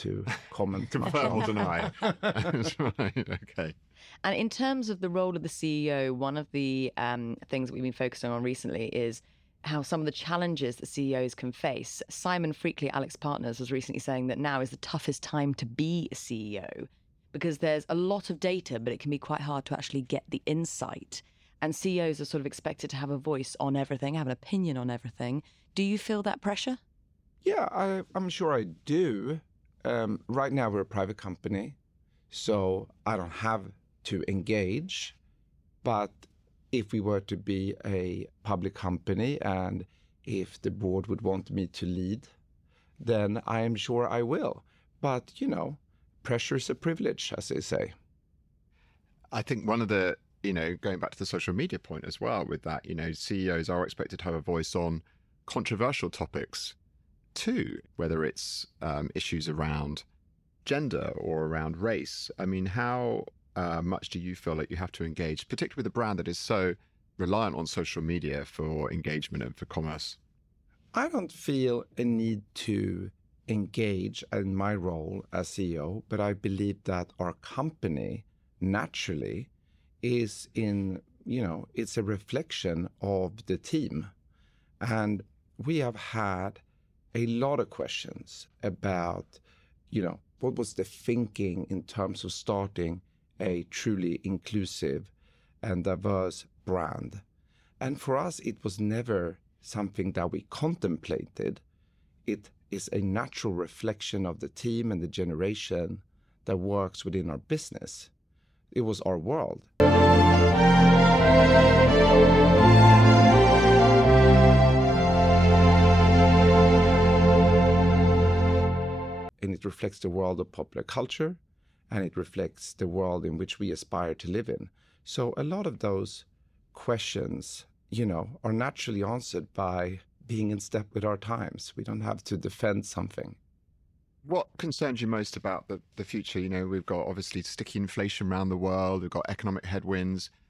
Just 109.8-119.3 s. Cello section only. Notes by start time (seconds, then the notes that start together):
Already playing: F2
110.55 F2
111.22 E2
111.90 F2
112.60 A2
113.32 A#2
114.07 C3
114.88 F2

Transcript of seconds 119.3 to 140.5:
and it reflects the world of popular culture, and it reflects the world in which we aspire to live in. So a lot of those questions, you know, are naturally answered by being in step with our times. We don't have to defend something. What concerns you most about the, the future? You know, we've got obviously sticky inflation around the world, we've got economic headwinds.